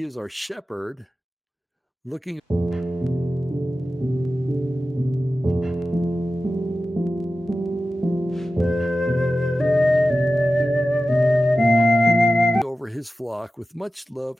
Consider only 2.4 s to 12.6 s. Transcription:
2.50 F2
3.01 C3
3.50 D3
4.01 C3
4.48 D3
4.97 C3
5.44 F2
5.93 F3
6.44 G3
6.96 F3
7.49 G3
8.03 F3
8.56 F2 C5
9.07 C3
9.59 D3 D#5
10.10 C3 D5
10.60 D3
11.08 C3 D#5
11.57 A#2 F5
12.07 F3
12.55 G3 G5

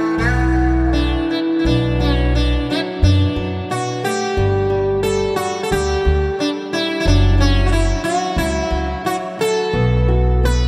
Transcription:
Already playing: E3 A3
0.18 B1 E3 B3
0.55 E3
0.92 E3 A3 D4
1.30 E3 E4
1.59 E4
1.64 B1 B2 D4
1.99 F#3 C#4
2.35 B2 D4
2.70 F#3 E4
3.02 F#2 B2 D4
3.36 F#2 F#3
3.70 B2 F#4
4.03 A3 G4
4.37 G1 G3
4.70 G3
5.03 G3 A4
5.36 G3 F#4
5.63 A4
5.71 D2 G3 G4
6.05 D2 G3
6.39 G3 D4
6.73 G3 E4
7.00 E4
7.05 F#1 F#3 D4
7.38 F#3 C#4
7.66 F#4
7.71 F#3 E4
8.04 F#3 F#4
8.36 C#2 F#3 E4
8.70 C#2 F#3
9.05 F#3 F#4
9.39 F#3 A4
9.73 B1 B3
10.08 F#4
10.43 B3 B4

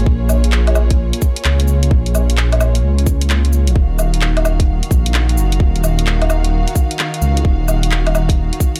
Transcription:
Already playing: A#3 F4 G#4 C#5
0.06 A#1, kick
0.29 cabasa, low woodblock
0.44 closed hi-hat
0.52 clap
0.67 closed hi-hat, low woodblock
0.75 cabasa, low woodblock
0.90 kick, closed hi-hat
1.13 closed hi-hat
1.22 kick, cabasa
1.36 closed hi-hat
1.45 C#2, clap
1.60 closed hi-hat
1.68 cabasa
1.83 closed hi-hat
1.91 A#1, kick
2.06 closed hi-hat
2.15 cabasa, low woodblock
2.30 closed hi-hat
2.37 clap
2.52 closed hi-hat, low woodblock
2.61 cabasa, low woodblock
2.75 closed hi-hat
2.83 C#2
2.99 closed hi-hat
3.06 kick, cabasa
3.21 closed hi-hat
3.30 clap
3.45 closed hi-hat
3.53 cabasa
3.67 A#1, closed hi-hat
3.76 D#1 D#3 D#4 F#4 F5, kick
3.99 cabasa, low woodblock
4.14 closed hi-hat
4.21 clap
4.37 closed hi-hat, low woodblock
4.45 cabasa, low woodblock
4.60 kick, closed hi-hat
4.83 closed hi-hat
4.91 A#1, kick, cabasa
5.06 closed hi-hat
5.14 clap
5.29 closed hi-hat
5.37 F#1, cabasa
5.52 closed hi-hat
5.60 D#1, kick
5.76 closed hi-hat
5.84 cabasa, low woodblock
5.99 closed hi-hat
6.07 clap
6.22 closed hi-hat, low woodblock
6.30 cabasa, low woodblock
6.44 closed hi-hat
6.68 closed hi-hat
6.75 kick, cabasa
6.91 closed hi-hat
6.99 clap
7.14 closed hi-hat
7.21 C#2, cabasa
7.37 closed hi-hat
7.45 D#1, kick
7.68 cabasa, low woodblock
7.83 closed hi-hat
7.91 clap
8.07 closed hi-hat, low woodblock
8.15 cabasa, low woodblock
8.29 kick, closed hi-hat
8.53 closed hi-hat
8.60 kick, cabasa
8.76 closed hi-hat

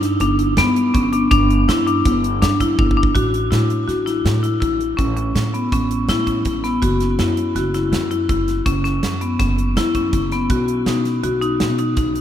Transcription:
Already playing: G2
0.03 snare, closed hi-hat
0.20 G1 D4, closed hi-hat
0.39 closed hi-hat
0.57 G2 B3, snare, closed hi-hat
0.76 closed hi-hat
0.94 G1 C#4, kick, closed hi-hat
1.13 D4, closed hi-hat
1.31 G1 D4, kick, closed hi-hat
1.50 closed hi-hat
1.68 G2 E4, snare, closed hi-hat
1.87 D4, closed hi-hat
2.05 G1, kick, closed hi-hat
2.24 closed hi-hat
2.42 G2 D4, snare, closed hi-hat
2.60 E4, kick, closed hi-hat
2.79 G1 D4, kick
2.91 kick
2.97 D4
3.03 kick
3.15 A1 F#4, kick, closed hi-hat
3.34 closed hi-hat
3.51 A2 E4, snare, closed hi-hat
3.70 closed hi-hat
3.88 A1 F#4, snare, closed hi-hat
4.06 E4, snare, closed hi-hat
4.25 A2, snare, closed hi-hat
4.43 E4, closed hi-hat
4.61 A1 E4, kick, closed hi-hat
4.81 closed hi-hat
4.97 A1 C#4, kick, closed hi-hat
5.16 C#4, closed hi-hat
5.35 A2, snare, closed hi-hat
5.54 B3, closed hi-hat
5.72 A1 C#4, kick, closed hi-hat
5.91 closed hi-hat
6.08 A2 E4, snare, closed hi-hat
6.27 C#4, kick, closed hi-hat
6.45 A1, kick, closed hi-hat
6.64 B3, snare, closed hi-hat
6.82 F#1 F#4, kick, closed hi-hat
7.00 snare, closed hi-hat
7.19 F#2 E4, snare, closed hi-hat
7.37 closed hi-hat
7.55 F#1 F#4, snare, closed hi-hat
7.74 E4, snare, closed hi-hat
7.92 F#2, snare, closed hi-hat
8.11 E4, closed hi-hat
8.29 F#1 E4, kick, closed hi-hat
8.48 snare, closed hi-hat
8.66 F#1 C#4, kick, closed hi-hat
8.84 C#4, snare, closed hi-hat
9.03 F#2, snare, closed hi-hat
9.21 B3, closed hi-hat
9.39 F#1 C#4, kick, snare, closed hi-hat
9.58 closed hi-hat
9.75 F#2 E4, snare, closed hi-hat
9.95 C#4, kick, closed hi-hat
10.13 F#1, kick, closed hi-hat
10.32 B3, snare, closed hi-hat
10.50 B1 F#4, kick, closed hi-hat
10.68 closed hi-hat
10.86 B2 D#4, snare, closed hi-hat
11.05 snare, closed hi-hat
11.23 B1 F#4, closed hi-hat
11.41 D#4, closed hi-hat
11.60 B2, snare, closed hi-hat
11.78 D#4, closed hi-hat
11.97 B1 D#4, kick, closed hi-hat
12.15 closed hi-hat

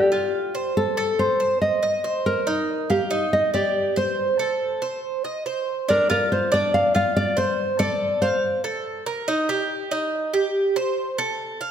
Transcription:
Already playing: D4 G4
0.12 F4
0.55 C5
0.77 A4
0.97 A4
1.19 C5
1.40 C5
1.62 D#5
1.83 D#5
2.04 C5
2.26 A#4
2.47 D#4
2.90 G4 F5
3.11 D#4
3.33 D#5
3.54 G4 D5
3.96 C5
4.39 A4
4.82 C5
5.25 D#5
5.46 C5
5.89 D4 A#4
6.10 F4 A#4
6.32 C5
6.52 D4 D5
6.74 F5
6.95 F4 F5
7.17 D5
7.37 C5
7.79 A4 D5
8.22 C5 F5
8.64 A4
9.06 A#4
9.28 D#4
9.49 G4
9.91 D#4
10.34 G4
10.76 C5
11.18 A4
11.61 F5

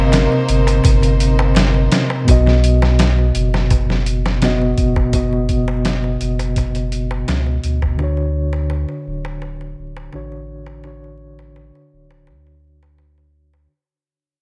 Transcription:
Already playing: G1 C3 A#3 C4 D#4 A#4 C5 D#5
0.12 snare, closed hi-hat, darbuka tek
0.32 darbuka tek
0.49 G1, closed hi-hat
0.67 closed hi-hat, darbuka tek
0.84 G1, kick, closed hi-hat, darbuka tek
1.02 closed hi-hat, darbuka tek
1.20 closed hi-hat
1.39 darbuka tek
1.55 snare, closed hi-hat, darbuka tek
1.74 darbuka tek
1.92 snare, closed hi-hat
2.10 darbuka tek
2.25 B1 B2 B3, kick, closed hi-hat, darbuka tek
2.29 F#4 D#5
2.46 snare, darbuka tek
2.64 closed hi-hat
2.82 snare, darbuka tek
2.99 snare, closed hi-hat, darbuka tek
3.19 darbuka tek
3.35 F#1, closed hi-hat
3.54 snare, darbuka tek
3.71 kick, closed hi-hat, darbuka tek
3.90 snare, darbuka tek
4.06 closed hi-hat
4.26 snare, darbuka tek
4.42 B2 B3 F#4 D#5, snare, closed hi-hat, darbuka tek
4.62 darbuka tek
4.78 F#1, kick, closed hi-hat
4.96 kick, darbuka tek
5.13 B2 B3 F#4 D#5, kick, closed hi-hat, darbuka tek
5.33 darbuka tek
5.49 kick, closed hi-hat
5.68 darbuka tek
5.85 snare, closed hi-hat, darbuka tek
6.04 darbuka tek
6.21 F#1, closed hi-hat
6.39 closed hi-hat, darbuka tek
6.56 kick, closed hi-hat, darbuka tek
6.75 closed hi-hat, darbuka tek
6.92 closed hi-hat
7.11 darbuka tek
7.28 C#2, snare, closed hi-hat, darbuka tek
7.46 darbuka tek
7.64 D2, closed hi-hat
7.82 kick, darbuka tek
7.97 D3 D4, darbuka tek
8.01 F#4 C#5
8.17 darbuka tek
8.53 darbuka tek
8.70 darbuka tek
8.89 darbuka tek
9.07 D1
9.25 darbuka tek
9.42 darbuka tek
9.61 darbuka tek
9.78 D1
9.97 darbuka tek
10.13 A1 D3 D4 F#4 C#5, darbuka tek
10.32 darbuka tek
10.66 darbuka tek
10.84 D3 D4 F#4 C#5, darbuka tek
11.04 darbuka tek
11.39 darbuka tek
11.56 darbuka tek
11.75 darbuka tek
11.93 D1
12.11 darbuka tek
12.27 D2, darbuka tek
12.47 darbuka tek
12.83 darbuka tek
12.98 darbuka tek
13.18 darbuka tek
13.53 darbuka tek

